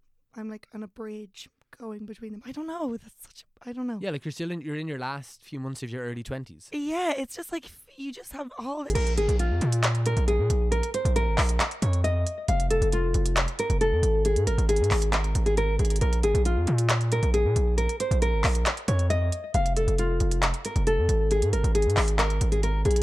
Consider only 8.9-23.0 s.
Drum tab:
CC |x-----------------------------------------------------------------------------------------------|------------------------------------------------------------------------------------------------|------------------------------------------------------------------------------------------------|------------------------------------------------------------------------------------------------|
HH |x-----x-----x-----x-----x-----------x-----x-----x-----x-----x-----x-----x-----------x-----------|x-----x-----x-----x-----x-----------o-----x-----x-----x-----x-----x-----x-----------x-----------|x-----x-----x-----x-----x-----------x-----x-----x-----x-----x-----x-----x-----------x-----------|x-----x-----x-----x-----x---x---x---o-----x-----x-----x-----x-----x-----x-----------x--x--x--x--|
CP |------------------------------------------------x-----------------------------------------------|------------------------------------x-----------x-----------------------------------------------|------------------------------------------------x-----------------------------------------------|------------------------------------x-----------x-----------------------------------------------|

CC |------------------------------------------------------------------------------------------------|------------------------------------------------------------------------------------------------|------------------------------------------------------------------------------------------------|------------------------------------------------------------------------------------------------|
HH |x-----x-----x-----x-----x-----------x-----x-----x-----x-----x-----x-----x-----------x-----------|x-----x-----x-----x-----x-----------o-----x-----x-----x-----x-----x-----x-----------x-----------|x-----x-----x-----x-----x-----------x-----x-----x-----x-----x-----x-----x-----------x-----------|x-----x-----x-----x-----x---x---x---o-----x-----x-----x-----x-----x-----x-----------x--x--x-----|
CP |------------------------------------------------x-----------------------------------------------|------------------------------------x-----------x-----------------------------------------------|------------------------------------------------x-----------------------------------------------|------------------------------------x-----------x-----------------------------------------------|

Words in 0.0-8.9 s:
I'm like on a bridge going between them. I don't know. That's such. I don't know. Yeah, like you're still in you're in your last few months of your early twenties. Yeah, it's just like you just have all.